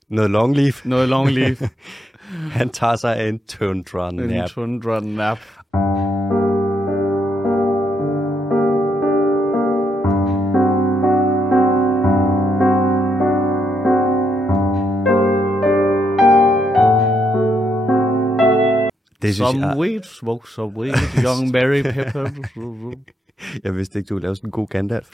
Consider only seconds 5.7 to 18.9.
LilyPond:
\new Staff \with { instrumentName = "Grand piano" } { \time 4/4 \key g \minor \tempo 4 = 54 << { r1 | r1 | r8 c''8 d''8 g''8 fis''4. e''8 | } \\ { g,8 <bes g'>8 <d' g'>8 <bes g'>8 d8 <bes g'>8 <d' g'>8 <bes g'>8 | g,8 <c' fis'>8 <d' fis'>8 <c' fis'>8 g,8 <c' fis'>8 <d' fis'>8 <c' fis'>8 | g,8 <bes g'>8 <d' g'>8 <bes g'>8 a,8 <a fis'>8 <c' fis'>8 <a fis'>8 | } >> }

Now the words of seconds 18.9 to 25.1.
Det synes some jeg... weed, smoke some weed, young Mary Pepper. jeg vidste ikke, du ville lave sådan en god Gandalf.